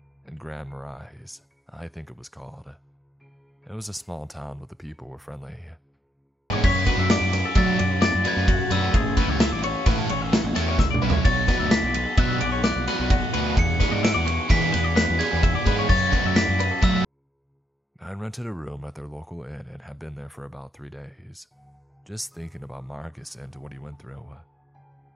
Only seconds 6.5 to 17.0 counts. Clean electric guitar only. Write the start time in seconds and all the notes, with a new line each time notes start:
6.53 C#5
6.64 C#5
6.87 B4
6.99 E5
7.11 D5
7.34 B4
7.45 A4
7.57 E5
7.79 D5
7.90 C#5
8.02 D5
8.26 B4
8.48 F#4
8.71 B4
8.95 G#4
9.17 B4
9.30 C#5
9.41 E5
9.52 D5
9.64 C#5
9.87 B4
9.99 A4
10.10 C#5
10.22 E5
10.34 C#5
10.56 A4
10.68 C#5
10.80 E5
10.91 D5
11.02 B4
11.13 C#5
11.25 C#5
11.48 B4
11.60 E5
11.71 D5
11.94 B4
12.07 A4
12.18 E5
12.41 D5
12.52 C#5
12.64 D5
12.88 B4
13.11 F#4
13.33 B4
13.56 G#4
13.80 B4
13.91 D5
14.03 E5
14.14 D5
14.25 C#5
14.49 B4
14.61 G#4
14.73 B4
14.84 D5
14.96 B4
15.20 G#4
15.31 B4
15.43 E5
15.55 D5
15.67 B4
15.79 C#5
15.90 C#5
16.14 B4
16.26 E5
16.37 D5
16.60 B4
16.71 A4
16.83 E5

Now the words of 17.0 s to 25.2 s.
I rented a room at their local inn and had been there for about three days, just thinking about Marcus and what he went through.